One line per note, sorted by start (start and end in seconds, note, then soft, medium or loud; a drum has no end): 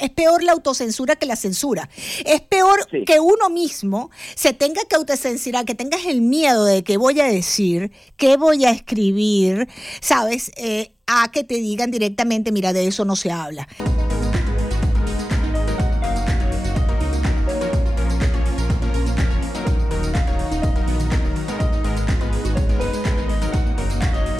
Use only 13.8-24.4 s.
13.80 14.07 G#3 medium
13.80 14.07 B3 medium
13.80 17.69 D#4 medium
13.80 14.54 B4 medium
13.80 14.07 A#5 medium
13.80 15.76 A#5 medium
13.85 15.78 G#3 medium
13.85 13.92 G#3 medium
13.85 15.78 B3 medium
13.85 kick loud
13.85 closed hi-hat medium
13.85 tambourine medium
13.98 14.04 D#4 loud
13.98 snare medium
13.98 tambourine soft
14.10 14.40 G#1 medium
14.10 14.24 G#3 medium
14.10 14.17 G#3 medium
14.10 14.24 B3 medium
14.10 14.24 A#4 medium
14.10 closed hi-hat medium
14.10 open hi-hat loud
14.22 14.29 G#3 medium
14.22 closed hi-hat medium
14.22 tambourine medium
14.34 14.41 F4 loud
14.34 kick loud
14.34 snare loud
14.34 clap loud
14.34 closed hi-hat medium
14.34 tambourine medium
14.46 14.63 G#1 medium
14.46 14.61 G#3 medium
14.46 14.53 G#3 medium
14.46 14.61 B3 medium
14.46 14.61 B4 medium
14.46 closed hi-hat soft
14.46 tambourine soft
14.58 14.65 G#3 medium
14.58 closed hi-hat medium
14.58 open hi-hat loud
14.71 15.01 G#1 loud
14.71 14.77 F#4 medium
14.71 closed hi-hat medium
14.71 tambourine medium
14.82 14.89 G#3 medium
14.82 kick loud
14.82 closed hi-hat medium
14.82 tambourine medium
14.95 15.09 G#3 medium
14.95 15.01 G#3 medium
14.95 15.09 B3 medium
14.95 15.09 A#4 medium
14.95 closed hi-hat soft
14.95 tambourine soft
15.07 15.15 F#1 medium
15.07 15.13 D#4 loud
15.07 closed hi-hat medium
15.07 open hi-hat loud
15.19 15.25 G#3 medium
15.19 closed hi-hat medium
15.19 closed hi-hat soft
15.19 tambourine medium
15.30 15.65 G#3 medium
15.30 15.38 G#3 medium
15.30 15.65 B3 medium
15.30 15.65 A#4 loud
15.30 kick loud
15.30 snare loud
15.30 clap loud
15.30 closed hi-hat medium
15.30 tambourine medium
15.43 15.74 G#1 medium
15.43 15.50 D#4 medium
15.43 tambourine soft
15.54 15.62 G#3 medium
15.54 15.79 D#5 loud
15.54 15.80 D#5 medium
15.54 closed hi-hat medium
15.54 open hi-hat loud
15.68 16.01 F#3 medium
15.68 15.74 G#3 medium
15.68 16.01 D#4 medium
15.68 16.01 A#4 medium
15.68 closed hi-hat medium
15.68 closed hi-hat soft
15.68 tambourine medium
15.78 19.63 A#3 medium
15.78 15.86 F#4 loud
15.78 17.71 F#4 medium
15.78 16.01 F#5 loud
15.78 kick loud
15.78 closed hi-hat medium
15.78 tambourine medium
15.92 15.98 A#3 medium
15.92 tambourine soft
16.02 16.34 F#1 loud
16.02 16.18 F#3 medium
16.02 16.10 A#3 medium
16.02 16.18 D#4 medium
16.02 16.18 A#4 medium
16.02 16.72 F5 loud
16.02 closed hi-hat medium
16.02 open hi-hat loud
16.16 16.22 A#3 medium
16.16 snare medium
16.16 closed hi-hat medium
16.16 tambourine medium
16.28 16.34 F#4 loud
16.28 kick loud
16.28 snare loud
16.28 clap loud
16.28 closed hi-hat medium
16.28 tambourine medium
16.40 16.57 F#1 loud
16.40 16.54 F#3 medium
16.40 16.46 A#3 medium
16.40 16.54 D#4 medium
16.40 16.54 C#5 medium
16.40 closed hi-hat soft
16.40 tambourine soft
16.52 16.59 A#3 medium
16.52 closed hi-hat medium
16.52 open hi-hat loud
16.64 16.95 F#1 medium
16.64 16.71 F#4 medium
16.64 closed hi-hat soft
16.64 tambourine medium
16.75 16.83 A#3 medium
16.75 17.50 D#5 loud
16.75 kick loud
16.75 closed hi-hat medium
16.75 tambourine medium
16.89 17.03 F#3 medium
16.89 16.95 A#3 medium
16.89 17.03 D#4 medium
16.89 17.03 A#4 medium
16.89 closed hi-hat soft
16.89 tambourine soft
17.00 17.31 C#2 medium
17.00 17.07 D#4 medium
17.00 open hi-hat medium
17.00 open hi-hat loud
17.13 17.19 A#3 medium
17.13 closed hi-hat medium
17.13 tambourine medium
17.24 17.58 F#3 medium
17.24 17.31 C#4 loud
17.24 17.58 D#4 medium
17.24 17.58 A#4 loud
17.24 kick loud
17.24 snare loud
17.24 clap loud
17.24 closed hi-hat medium
17.24 tambourine medium
17.37 17.45 F#1 medium
17.37 17.43 A#3 medium
17.37 snare medium
17.37 tambourine soft
17.47 17.55 A#3 medium
17.47 18.41 C#5 medium
17.47 snare medium
17.47 closed hi-hat medium
17.47 open hi-hat loud
17.61 17.94 F3 medium
17.61 17.94 C#4 medium
17.61 17.68 F#4 medium
17.61 17.94 A#4 medium
17.61 closed hi-hat medium
17.61 tambourine medium
17.73 17.80 A#3 medium
17.73 19.65 C#4 medium
17.73 19.65 F4 medium
17.73 kick loud
17.73 closed hi-hat medium
17.73 tambourine medium
17.85 17.92 F4 loud
17.85 snare medium
17.85 tambourine soft
17.97 18.28 A#1 medium
17.97 18.11 F3 medium
17.97 18.04 A#3 medium
17.97 18.11 C#4 medium
17.97 18.12 A#4 medium
17.97 closed hi-hat medium
17.97 open hi-hat loud
18.10 18.16 A#3 medium
18.10 closed hi-hat soft
18.10 tambourine medium
18.21 18.28 G#4 loud
18.21 kick loud
18.21 snare loud
18.21 clap loud
18.21 closed hi-hat medium
18.21 tambourine medium
18.34 18.50 A#1 medium
18.34 18.48 F3 medium
18.34 18.40 A#3 medium
18.34 18.48 C#4 medium
18.34 18.48 C#5 medium
18.34 closed hi-hat soft
18.34 tambourine soft
18.46 18.52 A#3 medium
18.46 closed hi-hat medium
18.46 open hi-hat loud
18.58 18.88 A#1 loud
18.58 18.64 A#4 medium
18.58 closed hi-hat soft
18.58 tambourine medium
18.69 18.76 A#3 medium
18.69 kick loud
18.69 snare loud
18.69 closed hi-hat medium
18.69 tambourine medium
18.82 18.96 F3 medium
18.82 18.88 A#3 medium
18.82 18.96 C#4 medium
18.82 18.96 A#4 medium
18.82 closed hi-hat soft
18.82 tambourine soft
18.94 19.24 A#1 medium
18.94 19.00 A#4 medium
18.94 closed hi-hat medium
18.94 open hi-hat loud
19.06 19.13 A#3 medium
19.06 closed hi-hat soft
19.06 tambourine medium
19.18 19.52 F3 medium
19.18 19.25 A#3 medium
19.18 19.52 C#4 medium
19.18 19.52 A#4 loud
19.18 kick loud
19.18 snare loud
19.18 clap loud
19.18 closed hi-hat medium
19.18 tambourine medium
19.30 19.39 F1 loud
19.30 19.37 C#5 medium
19.30 tambourine soft
19.42 19.49 A#3 medium
19.42 closed hi-hat medium
19.42 open hi-hat loud
19.55 19.88 F#3 medium
19.55 19.61 A#3 medium
19.55 19.88 D#4 medium
19.55 19.88 A#4 medium
19.55 closed hi-hat soft
19.55 tambourine medium
19.65 21.58 D#3 medium
19.65 24.40 D#4 medium
19.65 19.73 D#4 loud
19.65 21.58 F#4 medium
19.65 20.16 A#4 medium
19.65 23.50 A#5 medium
19.65 kick loud
19.65 closed hi-hat medium
19.65 tambourine medium
19.79 19.85 D#3 medium
19.79 tambourine soft
19.91 20.21 D#1 loud
19.91 19.97 D#3 medium
19.91 20.05 F#3 medium
19.91 20.05 D#4 medium
19.91 20.05 A#4 medium
19.91 closed hi-hat medium
19.91 open hi-hat loud
20.03 20.09 D#3 medium
20.03 snare soft
20.03 closed hi-hat soft
20.03 tambourine medium
20.13 20.21 D#4 loud
20.13 20.64 F5 loud
20.13 kick loud
20.13 snare loud
20.13 clap loud
20.13 closed hi-hat medium
20.13 tambourine medium
20.27 20.44 D#1 loud
20.27 20.34 D#3 medium
20.27 20.41 F#3 medium
20.27 20.41 D#4 medium
20.27 20.41 C#5 medium
20.27 closed hi-hat soft
20.27 tambourine soft
20.39 20.46 D#3 medium
20.39 closed hi-hat medium
20.39 open hi-hat loud
20.51 20.82 D#1 medium
20.51 20.58 D#4 medium
20.51 closed hi-hat soft
20.51 tambourine medium
20.62 20.70 D#3 medium
20.62 21.57 D#5 loud
20.62 kick loud
20.62 closed hi-hat medium
20.62 tambourine medium
20.76 20.82 D#3 medium
20.76 20.90 F#3 medium
20.76 20.90 D#4 medium
20.76 20.90 A#4 medium
20.76 closed hi-hat soft
20.76 tambourine soft
20.87 21.18 A#1 medium
20.87 20.94 B3 medium
20.87 open hi-hat medium
20.87 open hi-hat loud
21.00 21.06 D#3 medium
21.00 closed hi-hat medium
21.00 tambourine medium
21.11 21.45 F#3 medium
21.11 21.18 A#3 medium
21.11 21.45 D#4 medium
21.11 21.45 A#4 loud
21.11 kick loud
21.11 snare loud
21.11 clap loud
21.11 closed hi-hat medium
21.11 tambourine medium
21.24 21.32 D#1 medium
21.24 21.30 D#3 medium
21.24 snare medium
21.24 tambourine soft
21.35 21.42 D#3 medium
21.35 snare medium
21.35 closed hi-hat medium
21.35 open hi-hat loud
21.48 21.82 G#3 medium
21.48 21.82 B3 medium
21.48 21.54 D#4 medium
21.48 21.82 A#4 medium
21.48 closed hi-hat medium
21.48 tambourine medium
21.59 21.67 G#3 medium
21.59 23.52 G#3 medium
21.59 23.52 B3 medium
21.59 22.59 D#5 loud
21.59 kick loud
21.59 closed hi-hat medium
21.59 tambourine medium
21.72 21.79 D#4 medium
21.72 snare medium
21.72 tambourine soft
21.84 22.15 G#1 medium
21.84 21.91 G#3 medium
21.84 21.99 G#3 medium
21.84 21.99 B3 medium
21.84 21.99 A#4 medium
21.84 closed hi-hat medium
21.84 open hi-hat loud
21.97 22.03 G#3 medium
21.97 closed hi-hat medium
21.97 tambourine medium
22.08 22.15 F4 loud
22.08 kick loud
22.08 snare loud
22.08 clap loud
22.08 closed hi-hat medium
22.08 tambourine medium
22.21 22.37 G#1 medium
22.21 22.27 G#3 medium
22.21 22.35 G#3 medium
22.21 22.35 B3 medium
22.21 22.35 B4 medium
22.21 closed hi-hat soft
22.21 tambourine soft
22.33 22.39 G#3 medium
22.33 closed hi-hat medium
22.33 open hi-hat loud
22.45 22.75 G#1 loud
22.45 22.51 F#4 medium
22.45 closed hi-hat medium
22.45 tambourine medium
22.55 22.63 G#3 medium
22.55 22.61 C#5 loud
22.55 22.67 C#5 loud
22.55 kick loud
22.55 closed hi-hat medium
22.55 tambourine medium
22.69 22.75 G#3 medium
22.69 22.83 G#3 medium
22.69 22.83 B3 medium
22.69 22.83 A#4 medium
22.69 closed hi-hat soft
22.69 tambourine soft
22.80 22.89 F#1 medium
22.80 22.87 D#4 medium
22.80 23.30 B4 loud
22.80 closed hi-hat medium
22.80 open hi-hat loud
22.93 23.00 G#3 medium
22.93 closed hi-hat soft
22.93 tambourine medium
23.04 23.12 G#3 medium
23.04 23.39 G#3 medium
23.04 23.39 B3 medium
23.04 23.39 A#4 loud
23.04 kick loud
23.04 snare loud
23.04 clap loud
23.04 closed hi-hat medium
23.04 tambourine medium
23.17 23.48 G#1 medium
23.17 23.24 D#4 medium
23.17 tambourine soft
23.28 23.36 G#3 medium
23.28 23.51 D#5 loud
23.28 closed hi-hat medium
23.28 open hi-hat loud
23.42 23.75 F#3 medium
23.42 23.48 G#3 medium
23.42 23.75 D#4 medium
23.42 23.75 A#4 medium
23.42 closed hi-hat medium
23.42 closed hi-hat soft
23.42 tambourine medium
23.52 24.40 A#2 medium
23.52 23.60 F#4 loud
23.52 24.40 F#4 medium
23.52 23.98 F#5 loud
23.52 kick loud
23.52 closed hi-hat medium
23.52 tambourine medium
23.66 23.72 A#3 medium
23.66 tambourine soft
23.78 24.08 F#1 loud
23.78 23.92 F#3 medium
23.78 23.84 A#3 medium
23.78 23.92 D#4 medium
23.78 23.92 A#4 medium
23.78 closed hi-hat medium
23.78 open hi-hat loud
23.90 23.96 A#3 medium
23.90 snare soft
23.90 closed hi-hat medium
23.90 tambourine medium
24.01 24.08 F#4 loud
24.01 24.14 F5 loud
24.01 kick loud
24.01 snare loud
24.01 clap loud
24.01 closed hi-hat medium
24.01 tambourine medium
24.13 24.31 F#1 loud
24.13 24.28 F#3 medium
24.13 24.21 A#3 medium
24.13 24.28 D#4 medium
24.13 24.28 C#5 medium
24.13 24.40 D#5 loud
24.13 closed hi-hat soft
24.13 tambourine soft
24.26 24.33 A#3 medium
24.26 closed hi-hat medium
24.26 open hi-hat loud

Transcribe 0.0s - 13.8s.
es peor la autocensura que la censura. Es peor que uno mismo se tenga que autocensurar, que tengas el miedo de qué voy a decir, qué voy a escribir, ¿sabes? Eh, a que te digan directamente, mira, de eso no se habla.